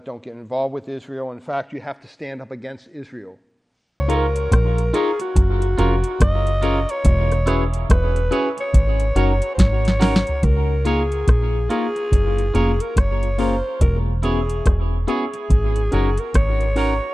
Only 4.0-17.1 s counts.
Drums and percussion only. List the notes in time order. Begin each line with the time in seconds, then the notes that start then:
4.10 closed hi-hat
4.36 closed hi-hat
4.52 kick, cross-stick, closed hi-hat
4.78 closed hi-hat
4.94 closed hi-hat
5.20 closed hi-hat
5.36 kick, closed hi-hat
5.62 closed hi-hat
5.79 closed hi-hat
6.04 closed hi-hat
6.20 kick, cross-stick, closed hi-hat
6.47 closed hi-hat
6.63 closed hi-hat
6.89 closed hi-hat
7.05 kick, closed hi-hat
7.32 cross-stick, closed hi-hat
7.47 cross-stick, closed hi-hat
7.74 closed hi-hat
7.90 kick, cross-stick, closed hi-hat
8.16 closed hi-hat
8.32 closed hi-hat
8.58 closed hi-hat
8.74 kick, closed hi-hat
9.00 closed hi-hat
9.16 closed hi-hat
9.42 closed hi-hat
9.58 kick, snare, closed hi-hat
9.85 snare, closed hi-hat
10.01 snare, open hi-hat
10.16 snare
10.27 closed hi-hat, floor tom
10.43 kick, closed hi-hat
10.85 closed hi-hat
11.12 closed hi-hat
11.28 kick, cross-stick, closed hi-hat
11.70 closed hi-hat
11.96 closed hi-hat
12.12 kick, closed hi-hat
12.38 closed hi-hat
12.55 closed hi-hat
12.80 closed hi-hat
12.96 kick, cross-stick, closed hi-hat
13.23 closed hi-hat
13.39 open hi-hat
13.81 kick, closed hi-hat
14.23 closed hi-hat
14.50 closed hi-hat
14.66 kick, cross-stick, closed hi-hat
15.08 closed hi-hat
15.34 closed hi-hat
15.50 kick, closed hi-hat
15.76 closed hi-hat
15.92 closed hi-hat
16.18 closed hi-hat
16.34 kick, cross-stick, closed hi-hat
16.61 closed hi-hat
16.76 open hi-hat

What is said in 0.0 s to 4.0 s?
Don't get involved with Israel. In fact, you have to stand up against Israel.